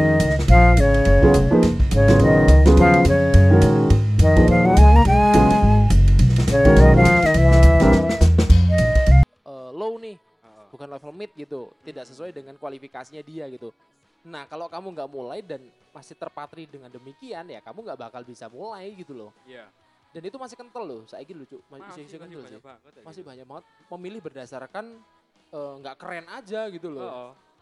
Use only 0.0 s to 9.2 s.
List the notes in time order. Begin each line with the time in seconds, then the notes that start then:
Already playing: F2 D#3 G#3 C#4 F#4 A#4 D#5
0.20 C#2, hi-hat pedal, ride
0.30 snare
0.39 snare
0.48 A#1 F3 F5, ride
0.77 G#1 C#3 C#5, hi-hat pedal, ride
0.94 ride
1.05 F#1, ride
1.22 C#3 F#3 B3 F4 G#4, muted upright bass stroke, kick
1.34 F1, hi-hat pedal, ride
1.51 F3 A#3 D#4 G#4 B4, muted upright bass stroke
1.63 F#1, snare, ride
1.80 kick
1.91 G#1 C#3 C#5, hi-hat pedal, ride
2.08 C#3 F#3 B3 F4 G#4, snare, ride
2.19 A#1 D#3 D#5, ride
2.48 C#2, hi-hat pedal, ride
2.65 C#3 F#3 B3 F4 G#4, snare, ride
2.76 D#2 F3 F5, ride
2.94 ride
3.05 F2 C#3, hi-hat pedal, ride
3.09 C#5
3.34 F#2, ride
3.50 D#3 G#3 C#4 F#4 A#4
3.61 A#2, hi-hat pedal, ride
3.90 G#2, ride
4.18 F2 D#3 D#5, hi-hat pedal, ride
4.36 A#2 F3 D#4 G#4 B4, kick, ride
4.47 D#2 F3 F5, ride
4.66 F#3 F#5
4.76 C#2 G#3 G#5, hi-hat pedal, ride
4.94 A#3 A#5
5.04 B1 G#3 G#5, ride
5.22 muted upright bass stroke
5.34 A#1 C#3 F#3 B3 F4 G#4, hi-hat pedal, ride
5.50 muted upright bass stroke, ride
5.62 G#1
5.90 F#1, hi-hat pedal, ride
6.08 ride
6.19 B1, ride
6.29 snare
6.36 snare, ride
6.47 A#1 C#3, snare, hi-hat pedal, ride
6.51 C#5
6.65 D#3 G#3 C#4 F#4 A#4, kick, ride
6.76 B1 D#3, snare, ride
6.80 D#5
6.94 F3 F5, kick
7.05 D#2, hi-hat pedal, ride
7.15 snare
7.22 D#3 D#5, muted upright bass stroke, snare, ride
7.34 C2 E3 E5, ride
7.51 snare
7.63 D2, hi-hat pedal, ride
7.73 C2
7.80 A#1 G3 C4 D4 E4 A#4, snare, ride
7.92 E2, snare
8.09 snare
8.21 E2, snare, hi-hat pedal
8.38 snare
8.50 F2, kick, crash
8.70 D#5
8.78 A#1, hi-hat pedal, ride
8.95 muted upright bass stroke, kick, ride
9.06 C2, ride
9.11 F5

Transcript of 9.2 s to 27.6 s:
eh, low nih Heeh. bukan level mid gitu tidak Hmm. sesuai dengan kualifikasinya dia gitu. Nah kalau kamu nggak mulai dan masih terpatri dengan demikian ya kamu nggak bakal bisa mulai gitu loh. Iya. dan itu masih kental loh saya gitu lucu masih, Masih, masih, masih kental sih. banget masih gitu. banyak banget. Memilih berdasarkan eh, nggak keren aja gitu loh. Oh,